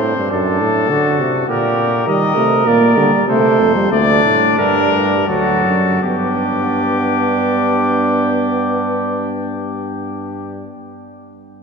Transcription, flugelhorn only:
Already playing: C4
0.31 D4
0.91 F#4
1.48 G4
2.07 A#4
3.28 A4
3.91 D4
5.28 F#4
6.03 D4

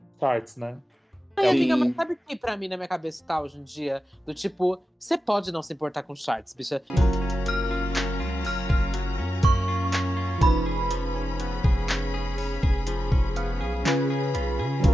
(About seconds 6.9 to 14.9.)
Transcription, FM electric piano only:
6.93 F#3 C#4
6.99 F4 A#4
10.38 F3 C#4
10.43 D#4 B4
13.37 F5
13.84 C#3 C#4 F4 G#5
13.88 B4
14.34 B5
14.80 F#3 C#4
14.85 F4 A#4

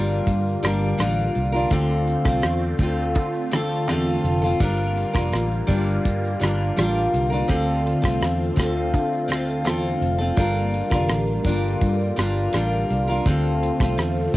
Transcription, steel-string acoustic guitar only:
Already playing: G3 D4 F4 A#4
0.63 G3 D4 F4 A#4
0.98 G3 D4 F4 A#4
1.52 D4 F4 A#4
1.71 D3 C4 F4 A4
2.25 C4 F4 A4
2.80 D3 C4 F4 A4
3.51 D3 C4 F4 A4
3.88 D3 C4 F4 A4
4.42 C4 F4 A4
4.60 G3 D4 F4 A#4
5.13 D4 F4 A#4
5.67 G3 D4 F4 A#4
6.39 G3 D4 F4 A#4
6.76 G3 D4 F4 A#4
7.30 D4 F4 A#4
7.48 D3 C4 F4 A4
8.02 C4 F4 A4
8.56 D3 C4 F4 A4
9.28 D3 C4 F4 A4
9.64 D3 C4 F4 A4
10.18 C4 F4 A4
10.37 G3 D4 F4 A#4
10.90 D4 F4 A#4
11.44 G3 D4 F4
11.48 A#4
12.16 G3 D4 F4 A#4
12.53 G3 D4 F4 A#4
13.08 D4 F4 A#4
13.26 D3 C4 F4 A4
13.80 C4 F4 A4

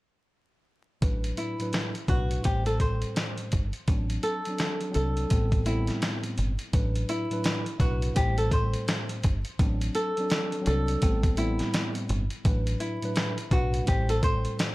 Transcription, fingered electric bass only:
1.02 A1
2.09 B1
2.45 A1
3.53 G1
3.88 A1
4.96 C2
5.31 A1
6.38 G1
6.74 A1
7.80 B1
8.17 A1
9.25 G1
9.60 A1
10.67 C2
11.03 A1
12.10 G1
12.45 A1
13.52 B1
13.88 A1

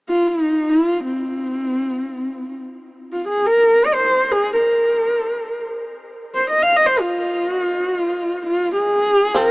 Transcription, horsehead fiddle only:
0.09 F4
0.27 D#4
0.70 F4
1.07 C4
3.12 F4
3.28 G#4
3.47 A#4
3.86 D#5
3.94 C5
4.32 G#4
4.54 A#4
6.35 C5
6.50 D#5
6.63 F5
6.76 D#5
6.86 C5
7.01 F4
7.52 F#4
7.65 F4
7.80 F#4
7.94 F4
8.46 F4
8.75 G#4
9.37 A#4

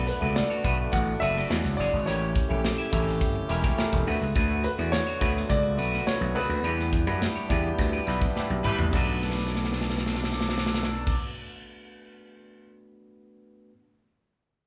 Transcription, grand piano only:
0.07 B4
0.36 D5
0.92 F#5
1.20 E5
1.77 D5
2.06 C#5
4.64 B4
4.92 C#5
5.50 D5
6.07 C#5
6.35 B4

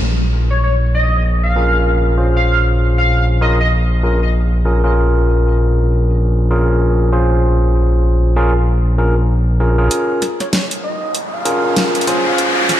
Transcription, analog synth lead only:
0.50 C#5
0.63 C#5
0.94 D#5
1.43 F5
2.36 F5
2.98 F5
3.42 D#5
3.60 D#5
10.40 C#5
10.53 C#5
10.84 D#5
11.33 F5
12.26 F5

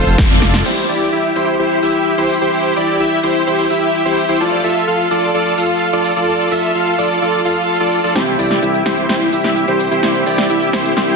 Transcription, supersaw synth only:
0.07 F4 A4 C5
0.19 F4 A4 C5
0.30 F4 A4 D5
0.42 F4 A4 D5
0.65 E4 G4 C5
0.89 E4 G4 D5
1.12 E4 G4 E5
1.36 E4 G4 C5
1.59 E4 G4 C5
1.83 E4 G4 E5
2.18 E4 G4 C5
2.41 E4 G4 C5
2.53 E4 G4 C5
2.76 E4 G4 D5
3.00 E4 G4 E5
3.23 E4 G4 C5
3.47 E4 G4 C5
3.70 E4 G4 E5
4.05 E4 G4 C5
4.29 E4 G4 C5
4.40 F4 A4 D5
4.64 F4 A4 E5
4.87 F4 A4 F5
5.11 F4 A4 D5
5.34 F4 A4 D5
5.58 F4 A4 F5
5.93 F4 A4 D5
6.16 F4 A4 D5
6.28 F4 A4 D5
6.51 F4 A4 E5
6.75 F4 A4 F5
6.98 F4 A4 D5
7.22 F4 A4 D5
7.45 F4 A4 F5
7.80 F4 A4 D5
8.04 F4 A4 D5
8.15 E4 G4 C5
8.39 E4 G4 D5
8.62 E4 G4 E5
8.86 E4 G4 C5
9.09 E4 G4 C5
9.33 E4 G4 E5
9.68 E4 G4 C5
9.91 E4 G4 C5
10.03 E4 G4 C5
10.26 E4 G4 D5
10.50 E4 G4 E5
10.73 E4 G4 C5
10.97 E4 G4 C5

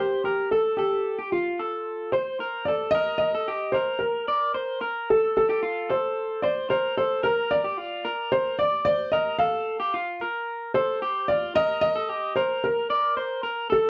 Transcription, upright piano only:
0.00 G4
0.24 G4
0.51 A4
0.77 G4
1.32 F4
2.12 C5
2.65 D5
2.91 D#5
3.18 D#5
3.72 C5
3.99 A#4
5.10 A4
5.37 A4
5.90 C5
6.42 D5
6.70 C5
6.97 C5
7.24 A#4
7.51 D5
8.32 C5
8.59 D5
8.85 D5
9.12 D#5
9.39 F5
10.74 C5
11.28 D5
11.56 D#5
11.81 D#5
12.36 C5
12.64 A#4
13.72 A4

